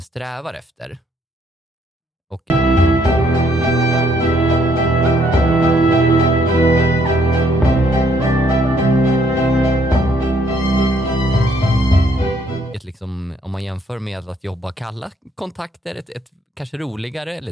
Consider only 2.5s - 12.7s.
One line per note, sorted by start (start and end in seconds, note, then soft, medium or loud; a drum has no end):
2.50 2.99 C2 medium
2.50 2.89 G2 medium
2.50 2.89 E3 medium
2.50 2.91 G3 medium
2.50 3.04 E4 medium
2.50 2.91 G4 medium
2.50 3.06 E5 loud
2.77 2.86 G4 medium
2.77 2.86 E5 medium
2.77 2.85 G5 medium
2.77 taiko low medium
3.05 3.56 E1 medium
3.05 3.56 E2 medium
3.05 7.59 B2 medium
3.05 7.59 E3 medium
3.05 7.60 G3 medium
3.05 4.20 G4 medium
3.05 3.15 G4 medium
3.05 7.60 G4 medium
3.05 3.15 E5 medium
3.05 3.13 G5 medium
3.05 4.18 G5 loud
3.05 taiko medium
3.34 3.43 G4 medium
3.34 3.43 E5 medium
3.34 3.42 G5 medium
3.61 4.13 E1 medium
3.61 4.14 E2 medium
3.61 3.70 G4 medium
3.61 3.69 E5 medium
3.61 3.71 G5 medium
3.92 4.00 G4 medium
3.92 4.00 E5 medium
3.92 4.00 G5 medium
4.19 4.71 E1 medium
4.19 4.71 E2 medium
4.19 4.77 E4 medium
4.19 4.30 G4 medium
4.19 4.77 E5 medium
4.19 4.30 E5 medium
4.19 4.27 G5 medium
4.48 4.57 G4 medium
4.48 4.57 E5 medium
4.48 4.56 G5 soft
4.76 5.27 E1 medium
4.76 5.28 E2 medium
4.76 5.06 E4 medium
4.76 4.84 G4 medium
4.76 4.84 E5 soft
4.76 5.08 E5 medium
4.76 4.84 G5 medium
5.04 5.12 G4 medium
5.04 5.21 G4 medium
5.04 5.12 E5 medium
5.04 5.13 G5 medium
5.04 5.20 G5 medium
5.20 5.34 F#4 medium
5.20 5.36 F#5 medium
5.32 5.85 E1 medium
5.32 5.85 E2 medium
5.32 6.49 E4 medium
5.32 5.40 G4 medium
5.32 5.40 E5 medium
5.32 6.48 E5 loud
5.32 5.41 G5 medium
5.32 taiko medium
5.62 5.70 G4 medium
5.62 5.70 E5 medium
5.62 5.71 G5 soft
5.90 6.42 E1 medium
5.90 6.43 E2 medium
5.90 5.98 G4 medium
5.90 5.98 E5 medium
5.90 6.00 G5 medium
6.19 6.27 G4 medium
6.19 6.27 E5 medium
6.19 6.27 G5 medium
6.48 6.99 E1 medium
6.48 7.00 E2 medium
6.48 6.56 G4 medium
6.48 7.06 B4 medium
6.48 6.56 E5 medium
6.48 6.56 G5 medium
6.48 7.08 B5 loud
6.77 6.85 G4 medium
6.77 6.85 E5 medium
6.77 6.85 G5 medium
7.05 7.57 E1 medium
7.05 7.57 E2 medium
7.05 7.62 G4 medium
7.05 7.16 G4 medium
7.05 7.15 E5 medium
7.05 7.13 G5 soft
7.05 7.43 G5 medium
7.34 7.43 G4 medium
7.34 7.43 E5 soft
7.34 7.42 G5 medium
7.60 8.13 C2 medium
7.60 8.14 C2 medium
7.60 11.91 C3 medium
7.60 11.86 E3 medium
7.60 11.87 G3 medium
7.60 8.20 C4 medium
7.60 11.88 G4 medium
7.60 8.22 C5 medium
7.60 7.72 E5 medium
7.60 taiko medium
7.64 7.73 G4 medium
7.64 7.72 G5 medium
7.92 8.00 G4 soft
7.92 8.01 E5 soft
7.92 8.00 G5 medium
8.20 8.71 C2 medium
8.20 8.49 D4 medium
8.20 8.29 G4 medium
8.20 8.51 D5 medium
8.20 8.28 E5 medium
8.20 8.30 G5 medium
8.48 8.63 E4 medium
8.48 8.57 G4 soft
8.48 8.57 E5 soft
8.48 8.66 E5 medium
8.48 8.58 G5 soft
8.63 8.78 D4 medium
8.63 8.79 D5 medium
8.77 9.28 C2 medium
8.77 9.91 C4 medium
8.77 8.86 G4 medium
8.77 9.92 C5 medium
8.77 8.85 E5 soft
8.77 8.86 G5 soft
9.04 9.13 G4 soft
9.04 9.12 E5 soft
9.04 9.15 G5 soft
9.35 9.85 C2 medium
9.35 9.43 G4 soft
9.35 9.44 E5 soft
9.35 9.45 G5 soft
9.63 9.71 G4 soft
9.63 9.71 E5 soft
9.63 9.72 G5 soft
9.91 10.42 C2 medium
9.91 10.43 C2 medium
9.91 11.92 G3 medium
9.91 9.99 G4 soft
9.91 11.88 G4 medium
9.91 9.99 E5 soft
9.91 10.01 G5 soft
9.91 taiko medium
10.20 10.28 G4 soft
10.20 10.28 E5 soft
10.20 10.29 G5 soft
10.48 10.99 C2 medium
10.48 11.00 C2 medium
10.48 10.56 G4 soft
10.48 10.56 E5 soft
10.48 11.03 C6 medium
10.77 10.85 G4 soft
10.77 10.85 E5 soft
11.05 11.57 C2 medium
11.05 11.13 G4 soft
11.05 11.13 E5 soft
11.05 11.34 B5 medium
11.33 11.41 G4 soft
11.33 11.41 E5 soft
11.33 11.49 C6 soft
11.33 taiko low-mid medium
11.49 11.63 D6 medium
11.61 12.13 C2 soft
11.61 12.14 C2 medium
11.61 11.70 G4 soft
11.61 11.69 E5 soft
11.61 12.18 C6 medium
11.61 taiko low-mid medium
11.91 12.00 G4 soft
11.91 11.99 E5 soft
11.91 taiko low medium
12.19 12.27 E1 soft
12.19 12.29 E2 soft
12.19 12.73 G3 soft
12.19 12.46 G4 soft
12.19 12.47 G4 soft
12.19 12.46 B4 soft
12.19 12.73 B4 soft
12.19 taiko soft
12.48 12.56 E1 soft
12.48 12.57 E2 soft
12.48 12.58 G4 soft
12.48 12.56 B4 soft
12.48 12.56 E5 soft